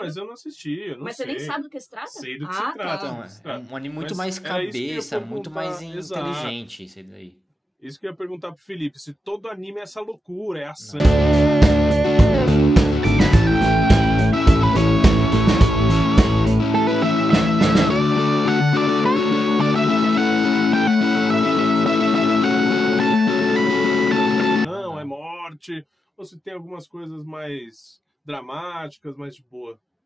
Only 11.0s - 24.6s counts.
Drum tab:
HH |x-x-x-x-x-x-x-x-|x-x-x-x-x-x-x-x-|x-x-x-x---------|----------------|
SD |----o-------o--o|----o-------o--o|----o-------o-oo|----------------|
BD |o---o---o---o---|o---o---o---o---|o---o-----------|----------------|

HH |----------------|----------------|
SD |----------------|----------------|
BD |----------------|----------------|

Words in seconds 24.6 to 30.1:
Não, não. é morte, ou se tem algumas coisas mais dramáticas, mais de boa.